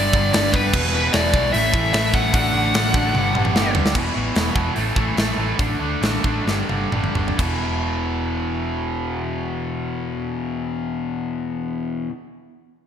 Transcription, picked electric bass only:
Already playing: G1
0.13 G1
0.34 G1
0.54 G1
0.73 E1
1.14 E1
1.34 B1
1.55 A1
1.74 A1
1.94 A1
2.34 A1
2.54 A1
2.75 A1
2.94 A1
3.15 G1
3.36 G1
3.57 G1
3.76 D2
3.95 E1
4.16 A1
4.36 E1
4.56 E1
4.77 A1
4.97 A1
5.18 A1
5.38 A1
5.59 A1
5.81 D2
6.02 A1
6.25 A1
6.47 G1
6.69 G1
6.92 G1
7.15 G1
7.39 E1

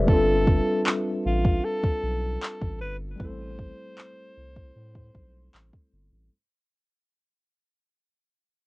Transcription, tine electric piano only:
Already playing: G4 B4 D5 E5
0.04 G3 B3
0.09 D4 F4
0.13 C4 A4
3.16 G3 A3
3.21 C4 E4
3.25 A4

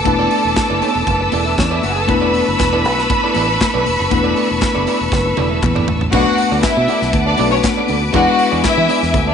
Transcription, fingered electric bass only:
0.06 E1
0.45 E1
0.70 F#1
0.95 E1
1.07 F#1
1.33 E1
1.58 E2
1.84 F#1
2.09 E1
2.48 F#1
2.60 E1
2.85 B1
3.36 A1
3.75 B1
3.87 E1
4.00 F#1
4.12 E1
4.51 E1
4.76 F#1
5.01 E1
5.12 F#1
5.38 E1
5.63 E2
5.88 A1
6.13 B1
6.52 D2
6.77 B2
7.02 B1
7.13 D2
7.39 B1
7.90 D2
8.14 E2
8.53 E2
8.77 E3
9.03 E2
9.14 D2

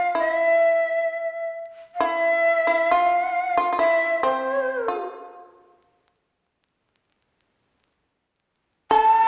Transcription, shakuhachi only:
Already playing: F5
0.19 E5
1.95 F5
2.05 E5
2.91 F5
3.77 E5
4.23 C5
8.91 G#5
9.02 A5

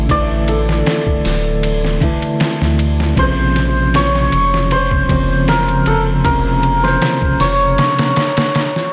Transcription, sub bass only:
Already playing: A1
1.25 D1
2.62 D2
3.17 A#1
4.33 F1
5.10 F1
5.86 F1
7.40 F1

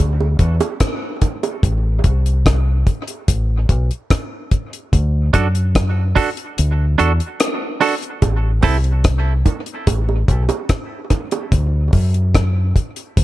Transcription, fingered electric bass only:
0.00 D2
0.40 E2
1.64 A1
2.05 C2
3.29 A1
3.70 B1
4.93 D2
5.35 F#2
6.59 D2
7.00 E2
8.23 A1
8.64 C2
9.88 A1
10.29 B1
11.53 D2
11.94 F#2
13.18 D2

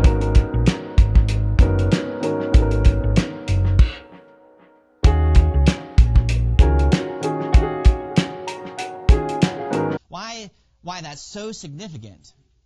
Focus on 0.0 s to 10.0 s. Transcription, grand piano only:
Already playing: G#2 D#3 B3 C#4 F#4 A#4 C#5
0.03 G#2 D#3 B3 C#4 F#4 A#4
1.59 G#2 D#3 B3 C#4 F#4 A#4
2.20 G#2 D#3 B3 C#4 F#4 A#4
2.52 G#2 D#3 B3 C#4 F#4 A4
2.62 A#4
5.03 D#3 C#4 F#4 G#4 F5
6.59 D#3 C#4 F4 F#4 A#4
7.21 D#3 C#4 F4 F#4 G#4
7.53 D#3 C#4 F#4 G4 F5
7.63 G#4
8.47 A#5
8.78 F#5
9.09 D#3 C#4 F4 F#4 G#4 G#5
9.42 F#5
9.59 F5
9.70 G#2 D#3 B3 C#4 F#4 A#4 C#5

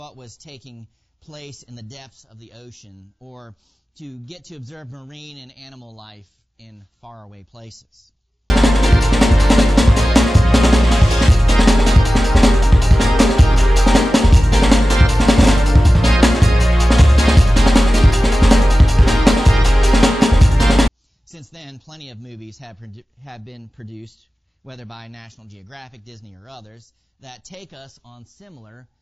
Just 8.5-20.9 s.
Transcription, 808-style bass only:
Already playing: G1
9.31 G1
9.78 A#1
10.35 A#1
10.92 G#1
11.11 A#1
11.28 F1
12.35 F1
13.39 F1
14.24 D#1
14.33 G1
15.38 G1
15.85 A#1
16.42 A#1
16.99 C#2
17.37 F1
18.42 F1
19.46 F1
20.32 D#1
20.41 G1

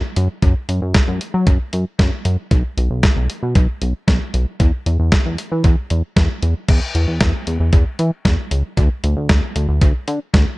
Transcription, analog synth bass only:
0.17 F#2
0.43 F#2
0.69 F#2
0.82 F#2
1.08 F#2
1.34 F#3
1.47 F#2
1.73 F#2
1.99 F#2
2.25 F#2
2.51 B1
2.77 B1
2.90 B1
3.16 B1
3.43 B2
3.56 B1
3.82 B1
4.08 B1
4.34 B1
4.60 E2
4.86 E2
4.99 E2
5.26 E2
5.52 E3
5.64 E2
5.91 E2
6.16 E2
6.43 E2
6.69 E2
6.95 E2
7.08 E2
7.21 E2
7.47 E2
7.60 E2
7.73 E2
7.99 E3
8.25 E2
8.51 C#2
8.77 D2
9.04 D2
9.17 D2
9.30 D2
9.56 D2
9.69 D2
9.82 D2
10.08 D3
10.34 D2

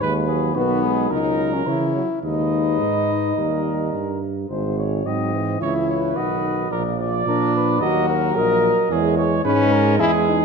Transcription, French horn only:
0.56 B3
1.10 D#4
1.53 C#4
1.66 E4
2.23 D#4
5.05 C4
5.61 E4
6.17 F#4
7.27 D4
7.82 F#4
8.37 A#4
9.45 C#4
10.00 E4
10.27 D#4

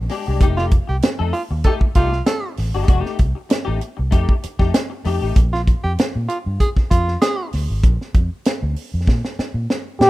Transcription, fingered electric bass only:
0.28 C2
0.41 F1
0.89 C2
1.20 F2
1.51 D#2
1.96 C2
2.58 A1
2.75 G1
2.88 F1
3.19 C2
3.68 A1
3.99 C2
4.12 F2
4.44 muted fingered electric bass stroke
4.59 F2
5.05 F2
5.22 A1
5.36 A#1
5.84 F2
5.99 muted fingered electric bass stroke
6.16 A#2
6.46 G2
6.91 F2
7.54 D2
7.70 G#1
7.84 A#1
8.15 F2
8.63 D2
8.94 F2
9.08 A#2
9.39 muted fingered electric bass stroke
9.54 A#2
10.00 A#2

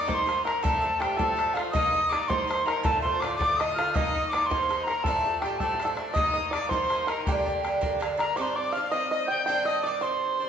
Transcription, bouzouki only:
0.08 G2 D#3 A#3 D#4
0.26 G2 D#3 A#3 D#4
0.44 D#3 A#3 D#4
0.63 A2 F3 A3 D4
0.82 F3 A3 D4
1.00 A2 F3 A3
1.04 D4
1.19 A2 F3 A3 D4
1.37 A2 F3 A3 D4
1.55 F3 A3 D4
1.73 G2 D#3 A#3 D#4
1.92 D#3 A#3 D#4
2.10 G2 D#3 A#3 D#4
2.28 G2 D#3 A#3 D#4
2.47 G2 D#3 A#3 D#4
2.66 D#3 A#3 D#4
2.83 A2 D3 A3 F4
3.02 D3 A3 F4
3.20 A2 D3 A3 F4
3.38 A2 D3 A3 F4
3.58 A2 D3 A3 F4
3.76 D3 A3 F4
3.94 G2 D#3 A#3 D#4
4.15 D#3 A#3 D#4
4.31 G2 D#3 A#3 D#4
4.50 G2 D#3 A#3 D#4
4.69 G2 D#3 A#3 D#4
4.87 D#3 A#3 D#4
5.06 A2 F3 A3 D4
5.25 F3 A3 D4
5.42 A2 F3 A3 D4
5.61 A2 F3 A3 D4
5.79 A2 F3 A3 D4
5.97 F3 A3 D4
6.15 G2 D#3 A#3 D#4
6.34 D#3 A#3 D#4
6.53 G2 D#3 A#3 D#4
6.71 G2 D#3 A#3 D#4
6.90 G2 D#3 A#3 D#4
7.08 D#3 A#3 D#4
7.27 G2 D3 A#3 D4
7.46 D3 A#3 D4
7.63 G2 D3 A#3 D4
7.81 G2 D3 A#3 D4
8.00 G2 D3 A#3 D4
8.17 D3 A#3 D4
8.37 G2 D#3 C4 D4
8.74 G2 D#3 C4 D4
8.91 G2 D#3 C4 D4
9.29 D#3 C4 D4
9.47 G2 D#3 C4 D4
9.84 G2 D#3 C4 D4
10.01 G2 D#3 C4 D4
10.40 D#3 C4 D4

